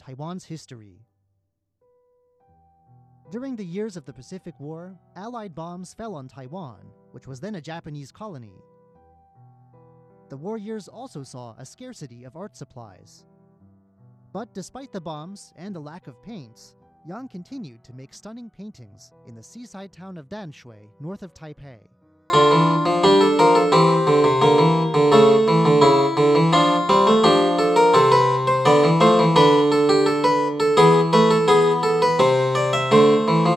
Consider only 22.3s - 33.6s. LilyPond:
<<
  \new Staff \with { instrumentName = "Harpsichord" } { \time 4/4 \key d \minor \tempo 4 = 85 << { f'4 g'16 a'16 bes'16 a'16 g'2 | a'2 f'4 g'8 a'16 bes'16 | a'16 b'8 c''16 d''8 c''8 b'8 a'16 g'16 a'16 b'8 a'16 | gis'8 b'16 a'16 gis'8 a'16 b'16 c''8 d''16 e''16 c''4 | } \\ { d'4 d'4 c'4 bes4 | a4 e'4 d'8 c'8 d'4 | c'4 b8 a8 d'2 | b8 a8 b4 c'4 a4 | } >> }
  \new Staff \with { instrumentName = "Harpsichord" } { \clef bass \time 4/4 \key d \minor d16 e8 f16 g8 f8 e8 d16 c16 d16 e8 d16 | cis8 e16 d16 cis8 d16 e16 f8 g16 a16 f4 | c4 d16 e16 f16 e16 d2 | e2 c4 d8 e16 f16 | }
>>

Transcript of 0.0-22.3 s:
Taiwan's history. During the years of the Pacific War, Allied bombs fell on Taiwan, which was then a Japanese colony. The war years also saw a scarcity of art supplies. But despite the bombs and the lack of paints, Yang continued to make stunning paintings in the seaside town of Danshui, north of Taipei.